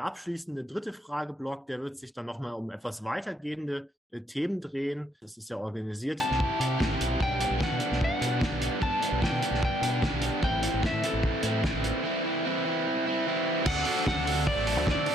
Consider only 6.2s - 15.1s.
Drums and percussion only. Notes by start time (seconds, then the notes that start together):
6.20 closed hi-hat
6.31 snare
6.40 kick
6.61 closed hi-hat
6.80 kick, snare
7.01 closed hi-hat
7.20 kick
7.41 closed hi-hat
7.61 kick, snare
7.80 closed hi-hat
7.93 snare
8.01 kick
8.22 closed hi-hat
8.41 kick, snare
8.62 closed hi-hat
8.82 kick
9.02 closed hi-hat
9.22 kick, snare
9.42 closed hi-hat
9.54 snare
9.63 kick
9.83 closed hi-hat
10.02 kick, snare
10.22 closed hi-hat
10.43 kick
10.63 closed hi-hat
10.83 kick, snare
11.04 closed hi-hat
11.23 kick
11.43 closed hi-hat
11.64 kick, snare
11.84 closed hi-hat
13.66 kick, crash
13.85 open hi-hat
14.07 kick, snare
14.27 open hi-hat
14.47 kick
14.67 open hi-hat
14.87 kick, snare
15.06 open hi-hat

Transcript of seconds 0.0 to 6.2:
abschließende dritte Frageblock, der wird sich dann nochmal um etwas weitergehende äh, Themen drehen. Das ist ja organisiert